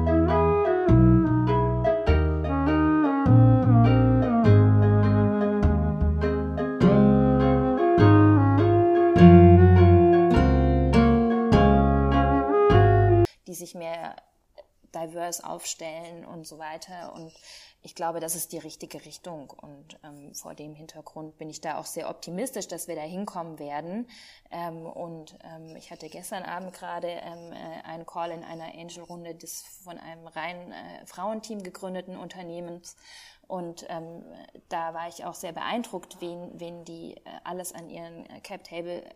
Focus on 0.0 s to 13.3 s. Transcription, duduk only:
0.09 0.32 E4 medium
0.30 0.67 G#4 loud
0.66 0.88 F#4 medium
0.87 1.26 E4 medium
1.25 1.47 D#4 medium
2.48 2.69 C#4 medium
2.67 3.07 D#4 loud
3.06 3.28 C#4 medium
3.27 3.67 C4 medium
3.65 3.88 A#3 medium
3.86 4.25 C4 medium
4.24 4.47 A#3 medium
4.46 6.59 G#3 medium
6.82 7.80 C4 medium
7.79 8.00 F4 medium
8.00 8.39 D#4 loud
8.37 8.62 C#4 medium
8.61 9.18 F4 medium
9.19 9.53 F4 loud
9.57 9.82 F#4 medium
9.80 10.37 F4 loud
11.54 12.53 C#4 medium
12.51 12.72 G#4 medium
12.73 13.13 F#4 medium
13.11 13.25 F4 medium

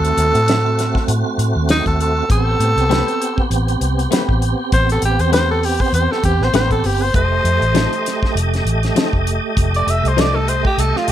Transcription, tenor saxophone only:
0.00 1.06 A4 loud
1.71 1.86 D#4 loud
1.87 1.99 A4 medium
2.01 2.30 A4 medium
2.31 3.48 A4 loud
4.73 4.88 C5 medium
4.92 5.03 A4 medium
5.05 5.22 G4 medium
5.20 5.32 C5 medium
5.33 5.48 C5 loud
5.51 5.67 A4 medium
5.65 5.83 G4 medium
5.81 5.93 C5 medium
5.94 6.13 C5 medium
6.11 6.23 A4 medium
6.25 6.45 G4 medium
6.44 6.55 C5 medium
6.56 6.70 C5 medium
6.72 6.88 A4 medium
6.86 7.04 G4 medium
7.02 7.14 C5 medium
7.16 8.33 C5 medium
9.76 9.92 D5 medium
9.90 10.09 E5 medium
10.08 10.22 C5 medium
10.20 10.37 D5 medium
10.35 10.50 A4 medium
10.49 10.64 C5 medium
10.66 10.81 G4 medium
10.80 10.98 A4 medium
10.97 11.11 F4 medium

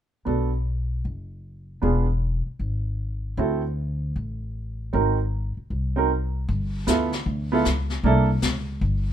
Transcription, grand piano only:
0.25 0.48 B3 soft
0.25 0.49 D4 soft
0.25 0.49 F#4 soft
0.25 0.49 A4 soft
1.82 2.05 B3 soft
1.82 2.05 D4 soft
1.82 2.05 F4 soft
1.82 2.06 G#4 medium
3.38 3.61 C4 soft
3.38 3.61 E4 medium
3.38 3.61 F#4 soft
3.38 3.62 A4 medium
4.93 5.16 C4 soft
4.93 5.16 D#4 soft
4.93 5.16 F#4 soft
4.93 5.17 A#4 medium
5.96 6.09 C4 medium
5.96 6.09 D#4 medium
5.96 6.09 F#4 soft
5.96 6.10 A#4 medium
6.87 7.10 B3 medium
6.87 7.10 E4 medium
6.87 7.10 F4 medium
6.87 7.11 A4 medium
7.52 7.64 B3 medium
7.52 7.65 E4 medium
7.52 7.65 F4 medium
7.52 7.65 A4 medium
8.04 8.27 A#3 medium
8.04 8.27 D4 medium
8.04 8.27 E4 medium
8.04 8.28 A4 medium

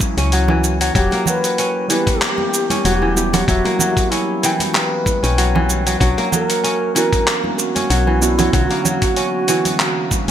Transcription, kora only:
0.00 0.48 E3 medium
0.00 0.32 F#3 medium
0.00 1.12 A#3 medium
0.00 0.17 C#4 medium
0.18 1.58 C#4 medium
0.33 0.80 F#3 medium
0.50 1.00 E3 medium
0.81 0.94 F#3 medium
0.96 1.25 F#3 loud
1.12 2.21 A#3 loud
1.27 2.84 F#3 medium
1.59 2.70 C#4 medium
1.90 3.01 E3 medium
2.22 3.65 A#3 medium
2.70 4.11 C#4 medium
2.85 3.32 F#3 medium
3.02 4.42 E3 medium
3.34 3.47 F#3 medium
3.48 3.79 F#3 loud
3.65 4.74 A#3 loud
3.80 5.37 F#3 medium
4.11 5.22 C#4 medium
4.43 5.54 E3 medium
4.74 6.17 A#3 medium
5.23 6.63 C#4 medium
5.38 5.85 F#3 medium
5.55 6.06 E3 medium
5.86 5.99 F#3 medium
6.00 6.31 F#3 loud
6.18 7.26 A#3 loud
6.32 7.89 F#3 medium
6.64 7.75 C#4 medium
6.95 8.06 E3 medium
7.27 8.70 A#3 medium
7.75 9.16 C#4 medium
7.90 8.38 F#3 medium
8.07 9.47 E3 medium
8.39 8.52 F#3 medium
8.53 8.84 F#3 loud
8.70 9.79 A#3 loud
8.85 10.30 F#3 medium
9.17 10.28 C#4 medium
9.48 10.30 E3 medium
9.80 10.30 A#3 medium

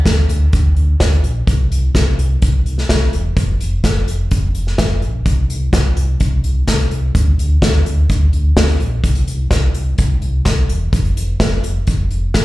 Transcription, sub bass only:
0.06 0.25 D2 medium
0.29 0.49 D2 medium
0.53 0.72 D2 loud
0.76 0.96 D2 medium
1.00 1.20 D2 medium
1.23 1.43 A#1 medium
1.47 1.67 C2 loud
1.71 1.90 C2 medium
1.95 2.14 C2 medium
2.18 2.37 C2 medium
2.42 2.62 C2 medium
2.65 2.85 C2 medium
2.90 3.09 C2 medium
3.13 3.32 E1 medium
3.37 3.56 F1 loud
3.60 3.80 F1 loud
3.84 4.03 F1 medium
4.08 4.27 F1 medium
4.32 4.51 F1 loud
4.55 4.74 F1 medium
4.79 5.03 F1 medium
5.02 5.21 A#1 medium
5.26 5.45 C2 loud
5.50 5.69 C2 medium
5.73 5.92 C2 medium
5.97 6.16 C2 medium
6.21 6.40 C2 loud
6.44 6.63 C2 medium
6.68 6.87 C2 medium
6.91 7.11 C2 medium
7.15 7.34 D2 loud
7.38 7.58 D2 medium
7.62 7.82 D2 medium
7.86 8.05 D2 medium
8.10 8.29 D2 loud
8.33 8.52 D2 medium
8.57 8.76 D2 medium
8.80 9.00 A#1 medium
9.04 9.23 C2 loud
9.28 9.47 C2 medium
9.51 9.70 C2 medium
9.75 9.94 C2 medium
9.98 10.18 C2 loud
10.22 10.41 C2 medium
10.45 10.65 C2 medium
10.69 10.89 E1 medium
10.93 11.12 F1 loud
11.17 11.36 F1 medium
11.40 11.59 F1 loud
11.64 11.83 F1 medium
11.88 12.07 F1 loud
12.10 12.30 F1 medium
12.34 12.44 F1 loud

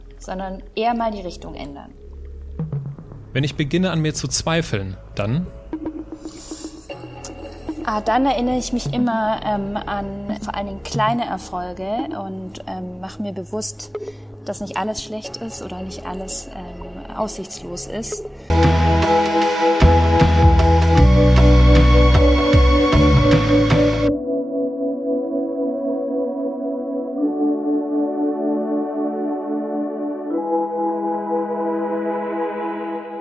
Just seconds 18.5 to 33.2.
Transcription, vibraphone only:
18.50 18.98 E4 medium
18.50 18.99 B4 medium
18.50 19.01 G#5 medium
19.02 19.76 E4 medium
19.02 19.78 B4 medium
19.06 19.78 G#5 loud
19.78 20.92 E4 medium
19.82 20.94 B4 medium
19.86 20.96 G#5 loud
20.95 22.09 D4 medium
20.99 22.11 B4 medium
20.99 22.13 D5 loud
22.13 22.37 D4 medium
22.13 22.38 B4 medium
22.13 22.39 C#5 medium
23.14 23.66 D4 medium
23.14 23.67 B4 medium
23.18 23.68 C#5 medium
23.68 23.92 D4 loud
23.68 23.93 B4 medium
23.68 23.94 D5 loud
24.05 27.15 C#4 medium
24.05 27.17 B4 medium
27.18 30.27 D4 medium
27.22 30.29 A4 medium
27.22 30.31 F#5 medium
30.30 33.21 E4 medium
30.30 33.21 B4 medium
30.38 33.21 G#5 medium

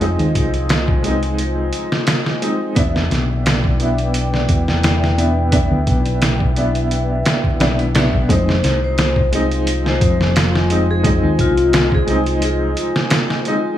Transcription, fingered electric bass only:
0.00 0.16 F1 medium
0.19 0.34 D#2 medium
0.35 1.70 C2 medium
2.77 3.07 E1 loud
3.11 4.46 B1 medium
4.49 5.68 E1 loud
5.71 5.85 D2 medium
5.87 7.22 B1 medium
7.60 8.26 B1 medium
8.29 8.60 F1 loud
8.64 9.98 C2 medium
10.01 11.20 F1 loud
11.23 11.37 D#2 loud
11.39 12.74 C2 loud

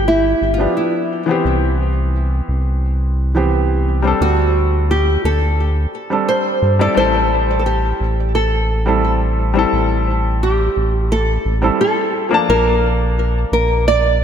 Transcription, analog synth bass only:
0.00 0.35 G1 medium
0.42 0.68 G1 medium
1.45 2.42 C2 medium
2.49 4.14 C2 medium
4.21 5.18 D2 loud
5.24 5.87 D2 medium
6.62 6.88 G2 loud
6.97 7.93 A1 medium
8.00 9.66 A1 loud
9.73 10.69 A1 loud
10.77 11.38 A1 medium
11.45 11.71 A1 loud
12.49 13.45 A#1 loud
13.52 14.24 A#1 loud

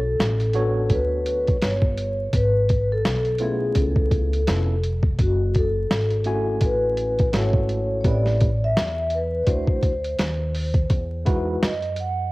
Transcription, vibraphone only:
0.00 0.95 A4 medium
0.93 1.65 B4 medium
1.64 2.36 C#5 medium
2.36 2.87 B4 loud
2.92 3.43 A4 medium
3.42 3.78 G#4 medium
3.78 4.80 A4 medium
5.21 5.57 F#4 medium
5.57 6.66 A4 medium
6.65 7.31 B4 medium
7.36 7.96 C#5 medium
8.01 8.06 C#5 medium
8.08 8.65 D5 loud
8.64 9.15 E5 loud
9.15 9.44 B4 medium
9.44 9.49 D5 medium
9.50 10.52 C5 medium
11.64 11.96 D#5 medium
12.00 12.32 F#5 medium

